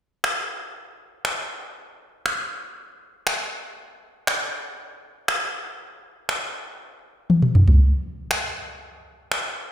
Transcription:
0.24 finger snap loud
1.25 finger snap loud
2.26 finger snap loud
3.27 finger snap loud
4.27 finger snap loud
5.28 finger snap loud
6.29 finger snap loud
7.30 high tom medium
7.42 mid tom medium
7.55 mid tom medium
7.68 floor tom medium
8.31 finger snap loud
9.32 finger snap loud

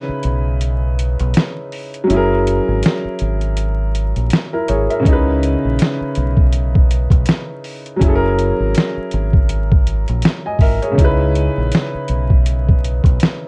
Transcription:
0.00 2.03 C#3 medium
0.00 2.04 C#4 medium
0.00 2.06 D#4 medium
0.00 2.07 E4 medium
0.00 2.11 G#4 medium
0.00 2.09 B4 medium
0.00 2.10 C#5 medium
0.09 muted fingered electric bass stroke soft
0.23 1.15 B1 medium
0.23 closed hi-hat medium
0.61 closed hi-hat medium
0.99 closed hi-hat medium
1.20 1.33 B1 medium
1.20 closed hi-hat soft
1.34 snare loud
1.34 closed hi-hat medium
1.72 open hi-hat soft
1.94 closed hi-hat soft
2.04 4.99 F#3 medium
2.04 5.00 C#4 medium
2.10 2.59 F#1 loud
2.10 3.91 E4 medium
2.10 3.93 G#4 medium
2.10 closed hi-hat medium
2.16 3.94 A#4 medium
2.47 closed hi-hat medium
2.68 2.81 G#1 medium
2.83 snare loud
2.83 closed hi-hat medium
3.05 muted fingered electric bass stroke soft
3.19 4.12 G#1 medium
3.19 closed hi-hat medium
3.41 closed hi-hat soft
3.57 closed hi-hat medium
3.95 closed hi-hat medium
4.16 4.29 A#1 medium
4.16 closed hi-hat soft
4.30 snare loud
4.30 closed hi-hat medium
4.53 4.68 E4 medium
4.53 4.68 A#4 medium
4.68 4.87 G#1 medium
4.68 4.89 G#4 medium
4.68 4.89 C#5 medium
4.68 closed hi-hat medium
4.90 5.26 A#4 medium
4.90 5.25 E5 medium
4.90 closed hi-hat soft
5.00 7.95 C#3 medium
5.00 7.96 C#4 medium
5.05 5.55 C#2 loud
5.05 7.98 D#4 medium
5.05 8.00 E4 medium
5.05 kick loud
5.05 closed hi-hat medium
5.13 8.01 B4 medium
5.43 closed hi-hat medium
5.65 5.78 A#1 medium
5.79 snare loud
5.79 closed hi-hat medium
6.01 muted fingered electric bass stroke soft
6.15 7.08 B1 medium
6.15 closed hi-hat medium
6.37 kick medium
6.53 closed hi-hat medium
6.75 kick medium
6.91 closed hi-hat medium
7.10 7.25 B1 medium
7.10 kick medium
7.10 closed hi-hat soft
7.26 snare loud
7.26 closed hi-hat medium
7.64 open hi-hat soft
7.86 closed hi-hat soft
7.96 10.54 F#3 medium
7.96 10.56 C#4 medium
8.01 8.51 F#1 loud
8.01 10.57 E4 medium
8.01 kick loud
8.01 closed hi-hat medium
8.06 9.85 G#4 medium
8.06 8.13 A4 medium
8.15 9.90 A#4 medium
8.39 closed hi-hat medium
8.60 8.74 G#1 medium
8.75 snare loud
8.75 closed hi-hat medium
8.97 muted fingered electric bass stroke soft
9.11 10.04 G#1 medium
9.11 closed hi-hat medium
9.33 kick medium
9.49 closed hi-hat medium
9.72 kick medium
9.87 closed hi-hat medium
10.08 10.22 A#1 medium
10.08 closed hi-hat soft
10.22 snare loud
10.22 closed hi-hat medium
10.46 10.61 D#5 medium
10.46 10.61 G#5 medium
10.59 10.78 G#1 medium
10.59 10.81 A#4 medium
10.59 10.81 E5 medium
10.59 kick medium
10.59 open hi-hat soft
10.82 11.18 G#4 medium
10.82 11.17 C#5 medium
10.82 closed hi-hat soft
10.91 13.48 C#3 medium
10.91 13.48 C#4 medium
10.98 11.48 C#2 loud
10.98 13.48 D#4 medium
10.98 13.48 E4 medium
10.98 kick loud
10.98 closed hi-hat medium
11.04 13.48 B4 medium
11.35 closed hi-hat medium
11.58 11.71 A#1 medium
11.72 snare loud
11.72 closed hi-hat medium
11.95 muted fingered electric bass stroke soft
12.08 13.00 B1 medium
12.08 closed hi-hat medium
12.30 kick medium
12.46 closed hi-hat medium
12.69 kick medium
12.84 closed hi-hat medium
13.04 13.18 B1 medium
13.04 kick medium
13.04 closed hi-hat soft
13.20 snare loud
13.20 closed hi-hat medium

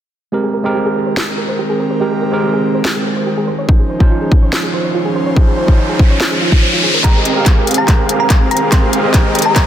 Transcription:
0.32 6.79 D#3 medium
0.32 0.62 G#3 medium
0.32 7.00 G#3 medium
0.32 0.62 C4 medium
0.32 3.45 C4 medium
0.32 3.45 G4 medium
0.32 0.38 G4 medium
0.32 0.62 G4 medium
0.32 3.45 A#4 medium
0.32 0.63 A#4 medium
0.44 0.47 G#4 medium
0.54 0.61 A#4 medium
0.64 0.74 G#3 medium
0.64 0.75 C4 medium
0.64 0.75 G4 medium
0.64 0.75 A#4 medium
0.64 0.72 C5 medium
0.75 0.78 G4 medium
0.86 0.93 G#4 medium
0.96 0.99 A#4 medium
1.07 1.09 C5 medium
1.17 1.22 G4 medium
1.17 snare loud
1.28 1.30 G#4 medium
1.38 1.45 A#4 medium
1.49 1.56 C5 medium
1.59 1.62 G4 medium
1.70 1.77 G#4 loud
1.80 1.83 A#4 medium
1.91 1.93 C5 medium
2.00 2.29 G#3 medium
2.00 2.30 C4 medium
2.00 2.06 G4 medium
2.00 2.30 G4 medium
2.00 2.30 A#4 medium
2.12 2.14 G#4 medium
2.22 2.29 A#4 medium
2.32 2.42 G#3 medium
2.32 2.42 C4 medium
2.32 2.43 G4 medium
2.32 2.43 A#4 medium
2.32 2.40 C5 medium
2.43 2.46 G4 medium
2.54 2.61 G#4 medium
2.64 2.67 A#4 medium
2.74 2.77 C5 medium
2.85 2.90 G4 medium
2.85 snare loud
2.95 2.98 G#4 medium
3.06 3.13 A#4 medium
3.16 3.23 C5 medium
3.27 3.30 G4 medium
3.37 3.44 G#4 loud
3.48 6.80 C#4 medium
3.48 6.80 F4 medium
3.48 3.51 C5 medium
3.48 6.80 C5 medium
3.58 3.61 C#5 medium
3.68 3.97 F3 medium
3.68 3.98 C#4 medium
3.68 3.98 D#4 medium
3.68 3.74 F4 medium
3.68 3.98 C5 medium
3.68 kick loud
3.68 riser medium
3.79 3.82 G#4 medium
3.90 3.97 C5 medium
3.99 4.10 F3 medium
3.99 4.10 C#4 medium
3.99 4.11 D#4 medium
3.99 4.11 C5 medium
3.99 4.07 C#5 medium
3.99 kick medium
4.11 4.14 F4 medium
4.21 4.28 G#4 medium
4.32 4.35 C5 medium
4.32 kick loud
4.42 4.45 C#5 medium
4.53 4.57 F4 medium
4.53 snare loud
4.63 4.66 G#4 medium
4.74 4.81 C5 medium
4.84 4.91 C#5 medium
4.95 4.98 F4 medium
5.05 5.12 G#4 loud
5.16 5.18 C5 medium
5.26 5.29 C#5 medium
5.35 5.65 F3 medium
5.35 5.65 C#4 medium
5.35 5.66 D#4 medium
5.35 5.41 F4 medium
5.35 5.66 C5 medium
5.35 kick loud
5.47 5.50 G#4 medium
5.57 5.65 C5 medium
5.67 5.78 F3 medium
5.67 5.78 C#4 medium
5.67 5.78 D#4 medium
5.67 5.79 C5 medium
5.67 5.75 C#5 medium
5.67 kick medium
5.78 5.81 F4 medium
5.89 5.96 G#4 medium
5.99 6.02 C5 medium
5.99 kick loud
6.10 6.13 C#5 medium
6.20 6.25 F4 medium
6.20 snare loud
6.31 6.34 G#4 medium
6.41 6.46 F4 medium
6.52 6.59 C#5 medium
6.52 kick medium
6.62 6.70 C5 medium
6.73 6.78 F4 medium
6.83 6.91 G#4 medium
6.94 6.97 A#4 medium
7.03 9.66 D#3 medium
7.03 7.33 G#3 medium
7.03 9.66 G#3 medium
7.03 7.33 C4 medium
7.03 9.66 C4 medium
7.03 7.33 C4 medium
7.03 7.33 G4 medium
7.03 7.34 G4 medium
7.03 7.33 G#4 medium
7.03 9.66 A#4 medium
7.03 7.33 A#4 medium
7.03 7.34 A#4 medium
7.03 7.33 D#5 loud
7.03 9.66 G5 medium
7.03 7.36 A#5 medium
7.03 kick medium
7.03 clap soft
7.03 closed hi-hat medium
7.03 riser medium
7.25 closed hi-hat medium
7.35 7.46 G#3 medium
7.35 7.46 C4 medium
7.35 8.70 C4 medium
7.35 8.70 G4 medium
7.35 7.46 G4 medium
7.35 8.70 G#4 medium
7.35 8.70 A#4 medium
7.35 7.47 A#4 loud
7.35 8.70 F5 medium
7.46 kick loud
7.46 clap soft
7.46 closed hi-hat medium
7.67 closed hi-hat medium
7.71 closed hi-hat medium
7.74 7.95 A#5 medium
7.74 closed hi-hat medium
7.88 kick medium
7.88 clap medium
7.88 closed hi-hat medium
8.09 closed hi-hat medium
8.20 8.49 A#5 medium
8.30 kick loud
8.30 clap medium
8.30 closed hi-hat medium
8.51 8.68 A#5 medium
8.51 closed hi-hat soft
8.57 closed hi-hat medium
8.71 9.01 G#3 medium
8.71 9.01 C4 medium
8.71 9.01 C4 loud
8.71 9.01 G4 medium
8.71 9.02 A#4 medium
8.71 8.89 C6 medium
8.71 kick medium
8.71 clap medium
8.71 closed hi-hat medium
8.93 closed hi-hat medium
9.03 9.13 G#3 medium
9.03 9.14 C4 medium
9.03 9.66 C4 medium
9.03 9.66 G4 medium
9.03 9.14 G4 medium
9.03 9.66 G#4 medium
9.03 9.66 A#4 medium
9.03 9.14 A#4 loud
9.03 9.66 D#5 medium
9.14 kick loud
9.14 clap medium
9.14 closed hi-hat medium
9.35 closed hi-hat medium
9.39 closed hi-hat medium
9.42 9.54 A#5 medium
9.42 closed hi-hat medium
9.56 9.63 A#5 medium
9.56 kick loud
9.56 clap medium
9.56 closed hi-hat medium

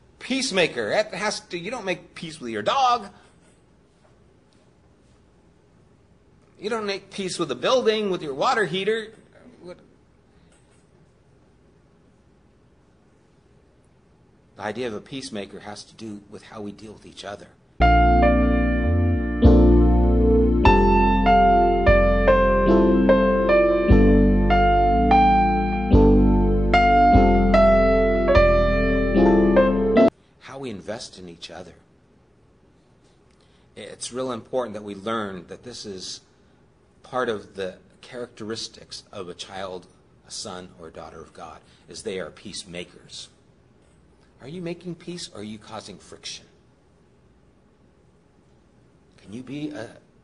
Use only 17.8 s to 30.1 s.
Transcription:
17.80 18.85 A#1 loud
17.80 18.49 A#3 medium
17.80 18.49 C4 medium
17.80 18.50 D4 medium
17.80 18.50 F4 medium
17.80 18.54 A4 medium
17.80 18.23 F5 medium
18.22 19.80 D5 medium
18.83 19.15 F2 loud
19.14 19.42 A#1 loud
19.42 20.62 A#1 loud
19.42 20.55 A#3 medium
19.42 20.55 C4 medium
19.42 20.56 D4 medium
19.42 20.56 F4 medium
19.47 20.57 A4 medium
20.64 21.83 F1 loud
20.64 22.14 G3 medium
20.64 22.14 C4 medium
20.64 22.15 F4 medium
20.64 22.15 G4 medium
20.64 21.28 A5 loud
20.68 22.16 A4 medium
21.26 21.89 F5 medium
21.86 23.86 F1 medium
21.86 22.28 D5 medium
22.28 23.05 C5 medium
22.66 23.79 G3 medium
22.66 23.80 C4 medium
22.66 23.80 E4 medium
22.66 23.81 F4 medium
22.71 23.81 A4 medium
23.09 23.46 C5 medium
23.49 24.53 D5 medium
23.88 24.93 G1 loud
23.88 25.38 G3 medium
23.88 25.39 B3 medium
23.88 25.39 D4 medium
23.88 25.40 F4 medium
23.92 25.40 A4 medium
24.50 25.13 F5 medium
24.91 25.89 A1 loud
25.11 25.88 G5 medium
25.90 27.10 G1 medium
25.90 27.03 G3 medium
25.90 27.04 B3 medium
25.90 27.04 D4 medium
25.90 27.05 F4 medium
25.95 27.06 A4 medium
26.73 27.57 F5 loud
27.12 28.32 F1 loud
27.12 28.62 G3 medium
27.12 28.63 C4 medium
27.12 28.64 F4 medium
27.12 28.63 G4 medium
27.17 28.65 A4 medium
27.54 28.30 E5 loud
28.28 28.35 C#5 medium
28.35 29.94 E1 medium
28.35 29.61 D5 loud
29.15 29.97 G3 medium
29.15 29.96 C4 medium
29.15 29.98 E4 medium
29.15 29.98 F4 medium
29.19 29.24 G#4 medium
29.26 29.99 A4 medium
29.57 29.66 C5 medium
29.96 30.09 A#3 medium
29.96 30.09 C4 medium
29.96 30.04 C#4 medium
29.96 30.09 F4 medium
29.96 30.09 E5 medium
30.00 30.09 A4 medium
30.04 30.09 D4 medium

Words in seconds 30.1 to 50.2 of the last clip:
how we invest in each other. It's real important that we learn that this is part of the characteristics of a child, a son, or a daughter of God, is they are peacemakers. Are you making peace or are you causing friction? Can you be a